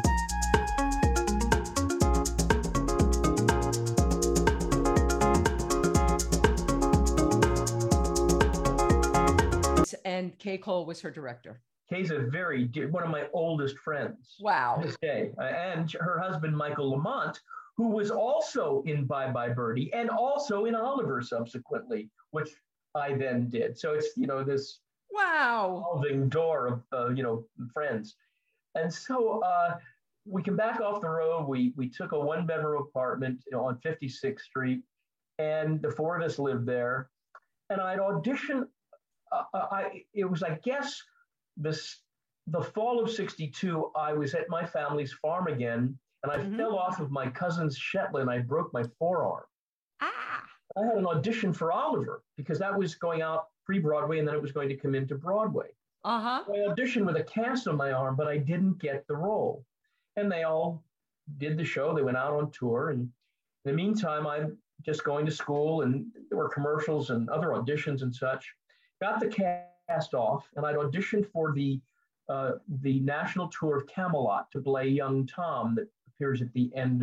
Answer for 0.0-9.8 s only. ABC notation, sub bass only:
X:1
M:4/4
L:1/16
Q:"Swing 16ths" 1/4=122
K:Bbm
V:1 name="Sub bass" clef=bass
z2 B,,,3 F,,,3 z2 B,,,4 F,, z | B,,, z B,,,3 F,,,3 B,,,3 B,,4- B,, | z2 B,,,3 F,,,3 z B,,,2 F,, z2 F,,, z | B,,, z B,,,3 F,,,3 B,,,3 B,,4- B,, |
z2 B,,,3 F,,,3 z2 A,,, F,,3 D,, z |]